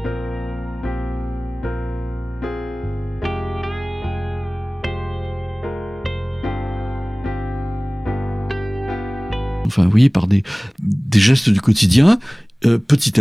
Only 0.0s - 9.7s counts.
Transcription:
Already playing: A#4
0.04 A#1 A#2 F3 C4 F4 A#4
0.83 A#1 C4 F4 G4
1.63 A#1 C4 F4 A#4
2.42 C4 F4 G#4
2.83 G1
3.22 F1 C3 G#3 F4 G4 G5
3.63 G#4
4.02 F1 G#3 F4 G5
4.45 G4
4.83 F1 G#3 F4 G4 C5
5.63 G#3 F4 A#4
6.04 F1 C5
6.43 G1 G2 D3 C4 F4 G4
7.24 G1 C4 F4 G4
8.05 G1 G2 D3 B3 F4 G4
8.51 G4
8.88 B3 F4 G4
9.30 G#1 B4

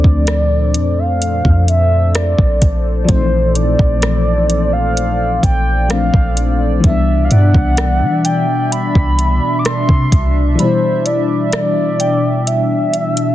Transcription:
Already playing: A#2 F3 A3 C4 D4 A4 C5 D5
0.04 D2, kick
0.27 cross-stick, closed hi-hat
0.74 F2, closed hi-hat
0.99 F5
1.22 closed hi-hat
1.45 F2, kick
1.68 E5, closed hi-hat
2.15 D5, cross-stick, closed hi-hat
2.38 A#1, kick
2.62 kick, closed hi-hat
3.03 F3 D5
3.08 A#1 A3 C4 C5, kick, closed hi-hat
3.14 D#4
3.21 E3
3.55 D5, closed hi-hat
3.79 A#1, kick
4.02 cross-stick, closed hi-hat
4.50 closed hi-hat
4.73 F5
4.97 closed hi-hat
5.43 A#1 G5, kick, closed hi-hat
5.89 F3 A3 C4 F5, cross-stick, closed hi-hat
5.93 D4
6.14 A#1, kick
6.37 closed hi-hat
6.80 C2 E3 G3, kick, closed hi-hat
6.84 B2 B3 D4 E5
6.90 D4
7.25 F5
7.31 G2 D5 F#5, closed hi-hat
7.54 C2, kick
7.77 cross-stick, closed hi-hat
8.02 E3
8.25 G5, closed hi-hat
8.72 B5, closed hi-hat
8.95 C2, kick
9.19 closed hi-hat
9.59 D6
9.65 C6, cross-stick, closed hi-hat
9.89 C3, kick
10.12 C2, kick, closed hi-hat
10.55 E3 G3, closed hi-hat
10.59 B2 C5 B5
10.65 E4
11.06 D5, closed hi-hat
11.53 D5, cross-stick, closed hi-hat
12.00 G5, closed hi-hat
12.47 E5, closed hi-hat
12.94 closed hi-hat
13.17 closed hi-hat

